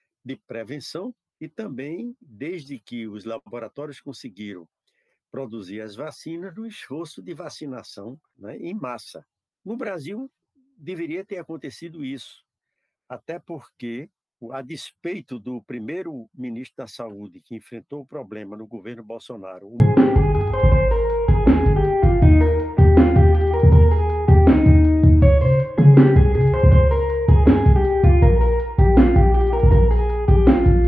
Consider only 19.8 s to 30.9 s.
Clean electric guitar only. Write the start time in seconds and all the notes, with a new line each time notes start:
19.80 G#4
19.98 G4
20.16 G#4
20.35 G#4
20.53 C5
20.72 C5
20.91 A#4
21.28 G#4
21.47 G#4
21.76 G4
22.02 F4
22.22 D#4
22.41 A#4
22.78 G4
22.97 F4
23.16 G4
23.35 G4
23.54 A#4
23.73 A#4
23.91 G#4
24.28 G4
24.47 D#4
25.22 C#5
25.41 C5
25.78 G#4
25.97 G4
26.16 G#4
26.35 G#4
26.54 C5
26.72 C5
26.91 A#4
27.29 G#4
27.46 G#4
27.76 G4
28.04 F4
28.22 A#4
28.41 A#4
28.79 G4
28.97 F4
29.16 G4
29.34 G4
29.53 A#4
29.71 A#4
29.91 G#4
30.28 G4
30.47 F4